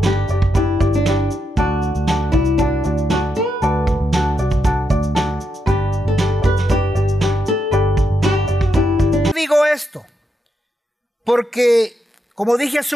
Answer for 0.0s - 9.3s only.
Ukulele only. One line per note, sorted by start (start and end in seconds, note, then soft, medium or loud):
0.03 0.29 D4 medium
0.03 0.30 G4 medium
0.03 0.29 B4 medium
0.03 0.29 D5 medium
0.30 0.54 D4 soft
0.30 0.54 G4 soft
0.30 0.55 D5 medium
0.54 0.80 D4 medium
0.54 0.80 G4 medium
0.54 0.80 B4 medium
0.54 0.79 D5 medium
0.80 1.06 D4 medium
0.80 1.06 G4 medium
0.80 1.06 D5 medium
1.07 1.58 D4 medium
1.07 1.58 G4 medium
1.07 1.57 B4 medium
1.07 1.59 D5 medium
1.58 2.08 D4 medium
1.58 2.09 F#4 medium
1.58 2.06 A4 medium
1.58 2.10 D5 loud
2.08 2.34 D4 medium
2.08 2.34 F#4 medium
2.08 2.33 A4 medium
2.08 2.32 D5 medium
2.33 2.59 D4 soft
2.33 2.59 F#4 medium
2.33 2.59 D5 medium
2.59 2.85 D4 medium
2.59 2.85 F#4 medium
2.59 2.85 A4 medium
2.59 2.83 D5 medium
2.84 3.10 D4 soft
2.84 3.11 F#4 medium
2.84 3.10 D5 medium
3.10 3.62 D4 medium
3.10 3.62 F#4 medium
3.10 3.61 A4 medium
3.10 3.63 D5 medium
3.62 4.14 D4 medium
3.62 4.14 F#4 medium
3.62 4.12 A4 medium
3.62 4.15 D5 loud
4.14 4.39 D4 medium
4.14 4.39 F#4 medium
4.14 4.39 A4 medium
4.14 4.38 D5 medium
4.39 4.64 D4 soft
4.39 4.65 F#4 soft
4.39 4.64 D5 medium
4.65 4.90 D4 medium
4.65 4.90 F#4 medium
4.65 4.90 A4 medium
4.65 4.89 D5 medium
4.90 5.15 D4 soft
4.90 5.16 F#4 soft
4.90 5.16 D5 medium
5.15 5.67 D4 medium
5.15 5.67 F#4 medium
5.15 5.66 A4 medium
5.15 5.68 D5 medium
5.66 6.18 D4 medium
5.66 6.18 G4 medium
5.66 6.18 B4 medium
5.66 6.20 D5 medium
6.18 6.43 D4 medium
6.18 6.42 G4 medium
6.18 6.44 B4 medium
6.18 6.41 D5 medium
6.42 6.69 D4 soft
6.42 6.69 G4 soft
6.42 6.68 D5 medium
6.69 6.95 D4 medium
6.69 6.95 G4 medium
6.69 6.95 B4 medium
6.69 6.94 D5 medium
6.95 7.20 D4 soft
6.95 7.21 G4 soft
6.95 7.20 D5 soft
7.21 7.72 D4 medium
7.21 7.72 G4 medium
7.21 7.71 B4 medium
7.21 7.73 D5 medium
7.71 8.23 D4 medium
7.71 8.23 G4 loud
7.71 8.22 B4 medium
7.71 8.25 D5 medium
8.23 8.49 D4 medium
8.23 8.47 G4 medium
8.23 8.48 B4 medium
8.23 8.46 D5 medium
8.48 8.73 D4 soft
8.48 8.74 G4 medium
8.48 8.74 D5 medium
8.74 9.00 D4 medium
8.74 9.00 G4 medium
8.74 8.99 B4 medium
8.74 8.98 D5 medium
8.99 9.24 D4 soft
8.99 9.26 G4 medium
8.99 9.25 D5 medium
9.25 9.32 D4 medium
9.25 9.32 G4 medium
9.25 9.32 B4 medium
9.25 9.32 D5 medium